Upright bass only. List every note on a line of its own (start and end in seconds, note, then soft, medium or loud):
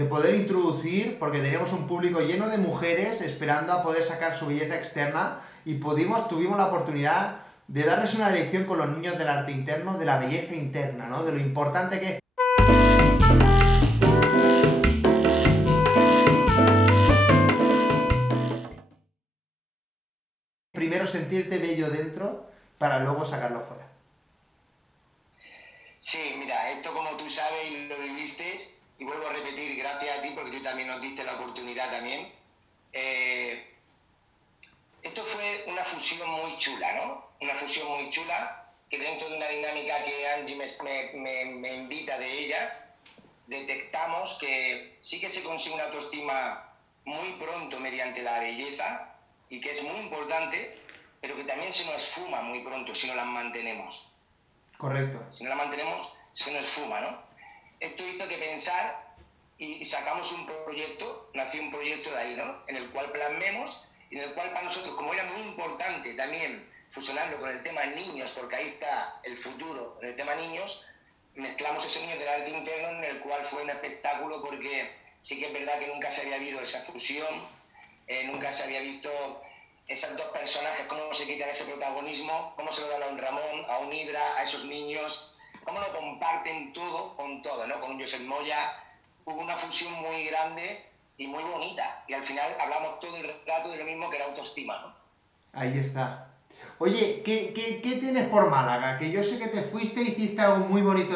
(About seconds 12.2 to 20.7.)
12.59 13.16 G1 medium
13.20 13.77 E1 medium
13.81 14.18 A1 medium
14.83 15.41 D2 medium
15.45 15.81 G1 medium
16.47 17.04 G2 medium
17.08 17.44 G2 medium
18.10 18.67 B2 medium
18.71 19.07 G2 medium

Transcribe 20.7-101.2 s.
primero sentirte bello dentro para luego sacarlo fuera. Sí, mira, esto como tú sabes y lo viviste, y vuelvo a repetir, gracias a ti porque tú también nos diste la oportunidad también. eh, esto fue una fusión muy chula, ¿no? Una fusión muy chula, que dentro de una dinámica que Angie me, me- me- me invita de ella, detectamos que sí que se consigue una autoestima muy pronto mediante la belleza, y que es muy importante, pero que también se nos esfuma muy pronto si no las mantenemos Correcto. si no la mantenemos, se nos fuma, ¿no? Esto hizo que pensar y y sacamos un proyecto, nació un proyecto de ahí, ¿no? En el cual plasmemos y en el cual para nosotros, como era muy importante también fusionarlo con el tema niños, porque ahí está el futuro, en el tema niños, mezclamos ese niño del arte interno en el cual fue un espectáculo porque sí que es verdad que nunca se había habido esa fusión, eh, nunca se había visto esas dos personajes, cómo se quitan ese protagonismo, cómo se lo dan a un Ramón, a un Ibra, a esos niños, cómo lo comparten todo con todo, ¿no? Con Josep Moya hubo una fusión muy grande y muy bonita. Y al final hablamos todo el rato de lo mismo que era autoestima, ¿no? Ahí está. Oye, ¿qué, qué, qué tienes por Málaga? Que yo sé que te fuiste y hiciste algo muy bonito